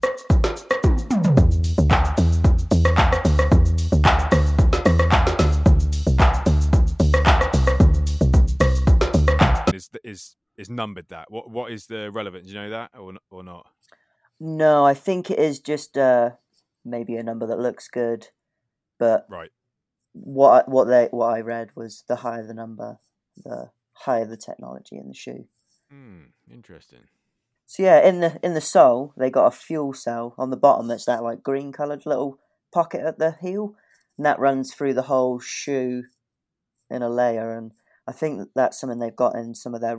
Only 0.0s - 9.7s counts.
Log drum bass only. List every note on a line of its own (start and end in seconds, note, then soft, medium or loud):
1.37 1.73 E2 loud
1.78 2.13 D2 loud
2.18 2.65 E2 medium
2.71 3.18 E2 loud
3.25 3.48 D2 medium
3.52 3.87 E2 loud
3.92 4.27 D2 medium
4.32 4.79 D2 loud
4.86 5.32 E2 loud
5.39 5.63 D2 medium
5.66 6.02 D2 loud
6.07 6.41 C2 medium
6.46 6.93 D2 medium
7.00 7.47 D2 loud
7.54 7.77 C2 medium
7.80 8.16 D2 loud
8.21 8.56 C2 loud
8.60 9.07 C2 medium
9.14 9.38 D2 loud
9.41 9.53 C2 loud
9.68 9.72 D2 loud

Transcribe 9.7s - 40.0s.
is is is numbered? That what what is the relevance? Do you know that or or not? No, I think it is just uh maybe a number that looks good, but Right. what I, what they what I read was the higher the number, the higher the technology in the shoe. Hmm. Interesting. So yeah, in the in the sole they got a fuel cell on the bottom. That's that like green coloured little pocket at the heel, and that runs through the whole shoe in a layer. And I think that that's something they've got in some of their